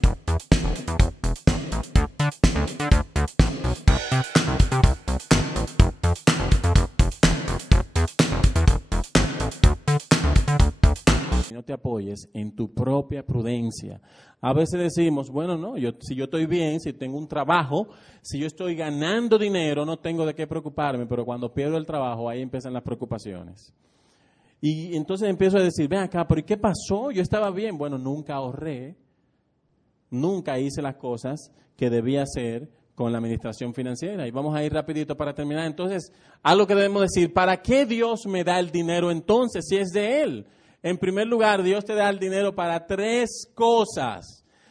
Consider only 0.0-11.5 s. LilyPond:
<<
  \new Staff \with { instrumentName = "Analog synth bass" } { \clef bass \time 4/4 \key c \major \tempo 4 = 125 e,,16 r16 e,16 r8 e,,16 r16 e,16 e,,16 r16 e,,16 r16 g,,16 r16 a,,16 r16 | d,16 r16 d16 r8 d,16 r16 d16 d,16 r16 d,16 r16 a,,16 r16 b,,16 r16 | c,16 r16 c16 r8 c,16 r16 c16 c,16 r16 c,16 r16 g,,16 r16 a,,16 r16 | f,,16 r16 f,16 r8 f,,16 r16 f,16 f,,16 r16 f,,16 r16 e,,16 r16 f,,16 r16 |
e,,16 r16 e,16 r8 e,,16 r16 e,16 e,,16 r16 e,,16 r16 g,,16 r16 a,,16 r16 | d,16 r16 d16 r8 d,16 r16 d16 d,16 r16 d,16 r16 a,,16 r16 b,,16 r16 | }
  \new DrumStaff \with { instrumentName = "Drums" } \drummode { \time 4/4 <hh bd>8 hh16 hh16 <bd sn>8 hh16 hh16 <hh bd>8 hh16 hh16 <bd sn>8 hh16 hh16 | <hh bd>8 hh16 hh16 <bd sn>8 hh16 hh16 <hh bd>8 hh16 hh16 <bd sn>8 hho16 hh16 | <cymc bd>8 hh16 hh16 <hc sn>8 <hh bd>16 hh16 <hh bd>8 hh16 hh16 <hc sn>8 hh16 hh16 | <hh bd>8 hh16 hh16 <hc sn>8 <hh bd>16 hh16 <hh bd>8 <hh bd>16 hh16 <hc sn>8 hh16 hh16 |
<hh bd>8 hh16 hh16 <hc sn>8 <hh bd>16 hh16 <hh bd>8 hh16 hh16 <hc sn>8 hh16 hh16 | <hh bd>8 hh16 hh16 <hc sn>8 <hh bd>16 hh16 <hh bd>8 <hh bd>16 hh16 <hc sn>8 hho16 hh16 | }
>>